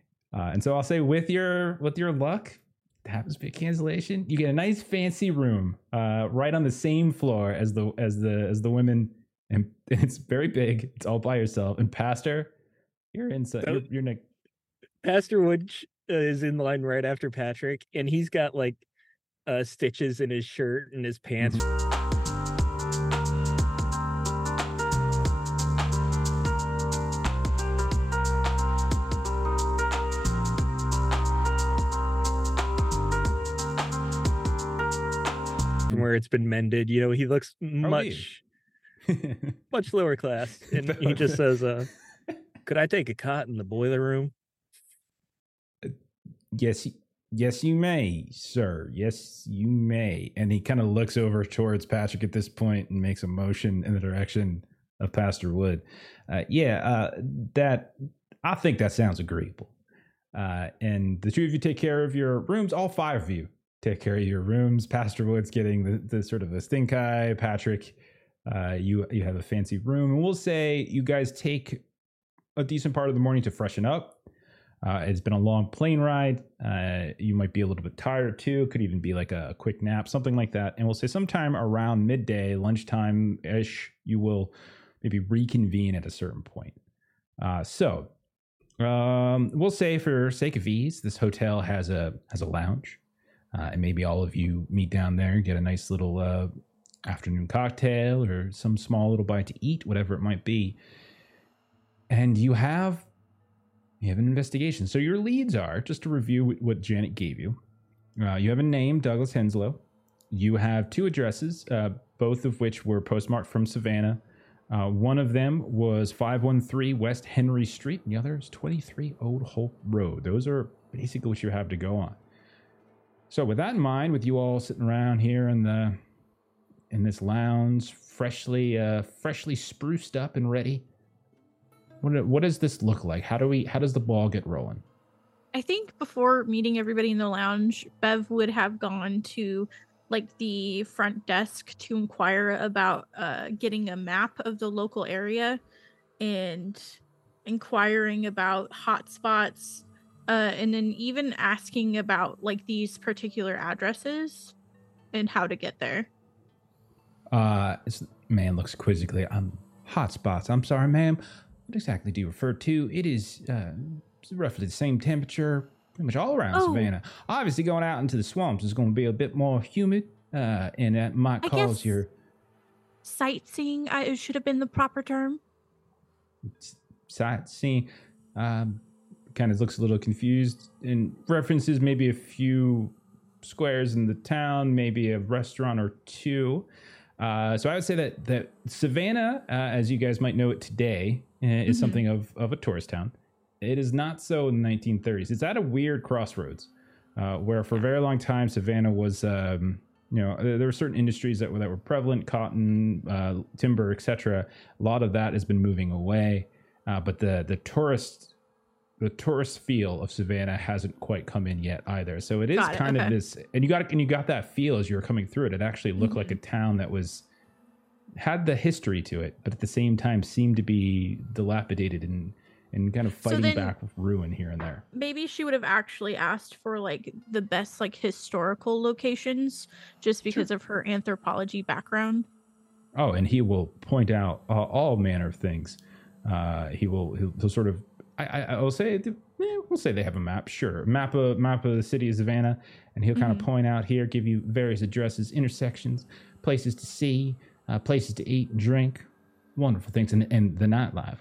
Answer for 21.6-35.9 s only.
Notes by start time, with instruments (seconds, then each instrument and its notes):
Already playing: upright bass C2, santur G3 C4 D#4 A#4
21.79 cabasa
21.92 santur C4, clap, cabasa
22.12 kick, cabasa
22.25 upright bass G1, santur C4, cabasa
22.46 cabasa
22.58 upright bass D2, santur G3, kick, cabasa
22.79 santur D4, cabasa
22.92 cabasa
23.12 santur A#4, clap, cabasa
23.26 cabasa
23.45 cabasa
23.59 santur C4, kick, cabasa
23.79 kick, cabasa
23.92 santur C4, cabasa
24.26 santur G3, cabasa
24.45 santur D4, cabasa
24.59 clap, cabasa
24.79 santur A#4, cabasa
24.92 upright bass C2, cabasa
25.12 cabasa
25.25 upright bass D2, santur C4, kick, cabasa
25.46 cabasa
25.59 santur C4, cabasa
25.79 clap, cabasa
25.92 santur G3, cabasa
26.12 santur D4, cabasa
26.26 cabasa
26.45 santur A#4, kick, cabasa
26.59 cabasa
26.79 cabasa
26.92 santur D4, cabasa
27.12 cabasa
27.25 upright bass C2, santur C5, clap, cabasa
27.45 kick, cabasa
27.59 santur G4, cabasa
27.78 santur G3, cabasa
27.91 upright bass C2, kick, cabasa
28.12 santur A#4, cabasa
28.25 cabasa
28.45 clap, cabasa
28.58 santur C4, cabasa
28.78 cabasa
28.91 santur C4, kick, cabasa
29.12 kick, cabasa
29.25 santur G3, cabasa
29.45 santur D#4
29.59 cabasa
29.78 santur A#4, cabasa
29.92 clap, cabasa
30.12 cabasa
30.25 upright bass A#1, santur C4, cabasa
30.45 cabasa
30.58 upright bass C2, santur C4, kick, cabasa
30.79 cabasa
30.92 santur G3, cabasa
31.12 santur D#4, clap, cabasa
31.25 cabasa
31.45 santur A#4, cabasa
31.59 cabasa
31.78 kick, cabasa
31.92 santur C4, cabasa
32.24 santur C4, cabasa
32.45 cabasa
32.58 santur G3, clap, cabasa
32.78 santur D#4, kick, cabasa
32.92 upright bass G1, cabasa
33.12 santur A#4, cabasa
33.25 upright bass D2, kick, cabasa
33.45 cabasa
33.58 santur C4, cabasa
33.78 clap, cabasa
33.92 santur C4, cabasa
34.12 cabasa
34.25 santur G3, kick, cabasa
34.45 santur D4, kick, cabasa
34.59 cabasa
34.79 santur A#4
34.92 cabasa
35.12 cabasa
35.25 santur C4, clap, cabasa
35.46 cabasa
35.58 upright bass C2, santur C4, cabasa
35.80 cabasa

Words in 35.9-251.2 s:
from where it's been mended. You know, he looks much much lower class, and he just says, uh, "Could I take a cot in the boiler room?" yes, yes, you may, sir. Yes, you may. And he kind of looks over towards Patrick at this point and makes a motion in the direction of Pastor Wood. Uh, yeah, uh, that I think that sounds agreeable. Uh, and the two of you take care of your rooms. All five of you take care of your rooms. Pastor Wood's getting the, the sort of a stink eye. Patrick, uh, you you have a fancy room, and we'll say you guys take a decent part of the morning to freshen up. Uh, it's been a long plane ride. Uh, you might be a little bit tired too. Could even be like a, quick nap, something like that. And we'll say sometime around midday, lunchtime ish, you will maybe reconvene at a certain point. Uh, so um, we'll say for sake of ease, this hotel has a has a lounge, uh, and maybe all of you meet down there and get a nice little uh, afternoon cocktail or some small little bite to eat, whatever it might be. And you have you have an investigation. So your leads are just to review what Janet gave you. Uh, you have a name, Douglas Henslow. You have two addresses, uh, both of which were postmarked from Savannah. Uh, one of them was 513 West Henry Street, and the other is 23 Old Hope Road. Those are basically what you have to go on. So, with that in mind, with you all sitting around here in the in this lounge, freshly uh, freshly spruced up and ready, what what does this look like? How do we? How does the ball get rolling? I think before meeting everybody in the lounge, Bev would have gone to like the front desk to inquire about uh, getting a map of the local area and inquiring about hotspots, uh, and then even asking about like these particular addresses and how to get there. Uh, man looks quizzically. Um, hotspots. I'm sorry, ma'am. What exactly do you refer to? It is uh, roughly the same temperature, pretty much all around Oh. Savannah. Obviously, going out into the swamps is going to be a bit more humid, uh, and that might I cause your Sightseeing, I, it should have been the proper term. sightseeing. Um, kind of looks a little confused and references maybe a few squares in the town, maybe a restaurant or two. Uh, so I would say that that Savannah, uh, as you guys might know it today, uh, is Mhm. something of, of a tourist town. It is not so in the 1930s. It's at a weird crossroads uh, where for a very long time Savannah was, um, you know, there were certain industries that were, that were prevalent, cotton, uh, timber, etc. A lot of that has been moving away, uh, but the the tourist the tourist feel of Savannah hasn't quite come in yet either. So it is it, kind of this, and you got and you got that feel as you were coming through it. It actually looked like a Mm-hmm. town that was had the history to it, but at the same time seemed to be dilapidated and and kind of So fighting then- back with ruin here and there. maybe she would have actually asked for like the best like historical locations just because of her anthropology background. Oh, and he will point out uh, all manner of things. Uh, he will he'll, he'll sort of I, I I will say eh, we'll say they have a map, sure, map of map of the city of Savannah, and he'll kind of Mhm. point out here, give you various addresses, intersections, places to see, uh, places to eat and drink, wonderful things, and and the nightlife.